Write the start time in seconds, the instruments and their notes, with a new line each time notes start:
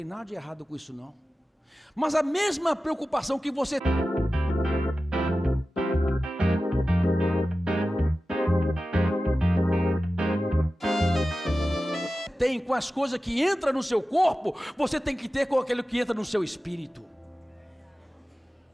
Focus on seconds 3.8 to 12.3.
3.84 fretless electric bass D2, clean electric guitar F3 C4 E4 G4, tonewheel organ G3 C4 E4 F4 A4
4.01 muted clean electric guitar stroke
4.17 fretless electric bass A1, muted clean electric guitar stroke
4.33 fretless electric bass D2, clean electric guitar C4 E4 G4
4.48 tonewheel organ G3 C4 E4 F4 A4, muted clean electric guitar stroke
4.65 clean electric guitar C4 E4 G4
4.98 muted clean electric guitar stroke
5.12 clean electric guitar F3 C4 E4 G4, tonewheel organ G3 C4 E4 F4 A4
5.28 fretless electric bass F2, muted clean electric guitar stroke
5.44 fretless electric bass C2, muted clean electric guitar stroke
5.76 clean electric guitar F3 C4 E4 G4, tonewheel organ G3 C4 E4 F4 G4, muted fretless electric bass stroke
5.92 fretless electric bass D2, muted clean electric guitar stroke
6.08 fretless electric bass C2, muted clean electric guitar stroke
6.24 clean electric guitar C4 E4 G4
6.39 fretless electric bass F2, clean electric guitar G#3 A#3 D#4 G4, tonewheel organ G#3 C4 D#4 G4 A#4
6.56 muted clean electric guitar stroke
6.72 fretless electric bass C2, muted clean electric guitar stroke
6.88 fretless electric bass F2, clean electric guitar A#3 D#4 G4
7.03 tonewheel organ G#3 C4 D#4 G4 A#4, muted clean electric guitar stroke
7.20 clean electric guitar A#3 D#4 G4
7.51 muted clean electric guitar stroke
7.66 tonewheel organ G#3 C4 D#4 G4 A#4, clean electric guitar G#3 A#3 D#4 G4
7.83 fretless electric bass G#2, muted clean electric guitar stroke
7.99 fretless electric bass D#2, muted clean electric guitar stroke
8.30 tonewheel organ G#3 C4 D#4 G4 C5, clean electric guitar G#3 A#3 D#4 G4, muted fretless electric bass stroke
8.45 fretless electric bass F2, muted clean electric guitar stroke
8.61 fretless electric bass D#2, muted clean electric guitar stroke
8.77 clean electric guitar A#3 D#4 G4
8.93 fretless electric bass F2, tonewheel organ G#3 C4 D#4 G4 C5, clean electric guitar G#3 A#3 D#4 G4
9.09 muted clean electric guitar stroke
9.25 fretless electric bass C2, muted clean electric guitar stroke
9.41 fretless electric bass F2, clean electric guitar A#3 D#4 G4
9.56 tonewheel organ G#3 C4 D#4 G4 A#4, muted clean electric guitar stroke
9.72 clean electric guitar A#3 D#4 G4
10.04 muted clean electric guitar stroke
10.18 clean electric guitar G#3 A#3 D#4 G4, tonewheel organ G#3 C4 D#4 G4 C5
10.35 fretless electric bass G#2, muted clean electric guitar stroke
10.51 fretless electric bass D#2, muted clean electric guitar stroke
10.82 tonewheel organ G#3 C4 D#4 G4 C5, clean electric guitar G#3 A#3 D#4 G4, violin F5, muted fretless electric bass stroke
10.99 fretless electric bass F2, muted clean electric guitar stroke
11.15 fretless electric bass D#2, violin D#5, muted clean electric guitar stroke
11.31 clean electric guitar A#3 D#4 G4
11.45 fretless electric bass D2, tonewheel organ F3 C4 D4 E4 A4, violin D5
11.94 violin E5